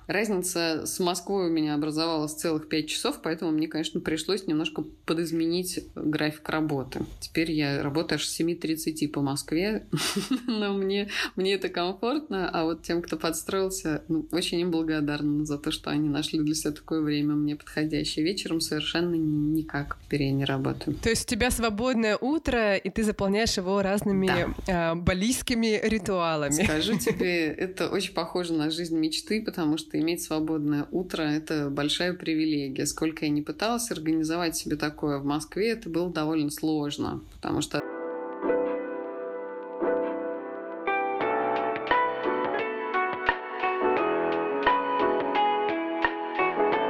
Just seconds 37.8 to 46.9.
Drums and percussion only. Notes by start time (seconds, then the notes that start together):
41.21 kick, closed hi-hat
41.56 closed hi-hat
41.76 kick
41.87 closed hi-hat
41.91 cross-stick
42.23 closed hi-hat
42.44 kick
42.59 kick, closed hi-hat
42.94 closed hi-hat
43.13 kick
43.26 cross-stick, closed hi-hat
43.60 cross-stick, open hi-hat
43.97 kick, closed hi-hat
44.32 closed hi-hat
44.63 closed hi-hat
44.67 cross-stick
44.99 closed hi-hat
45.20 kick
45.35 closed hi-hat
45.69 kick, closed hi-hat
46.02 cross-stick, closed hi-hat
46.35 cross-stick, open hi-hat
46.72 kick, closed hi-hat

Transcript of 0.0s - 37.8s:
Разница с Москвой у меня образовалась целых 5 часов, поэтому мне, конечно, пришлось немножко подизменить график работы. Теперь я работаю аж с 7.30 по Москве, но мне, мне это комфортно, а вот тем, кто подстроился, ну, очень им благодарна за то, что они нашли для себя такое время мне подходящее. Вечером совершенно никак перья не работают. То есть у тебя свободное утро, и ты заполняешь его разными да. э, балийскими ритуалами. Скажу тебе, это очень похоже на жизнь мечты, потому что иметь свободное утро— это большая привилегия. Сколько я не пыталась организовать себе такое в Москве, это было довольно сложно, потому что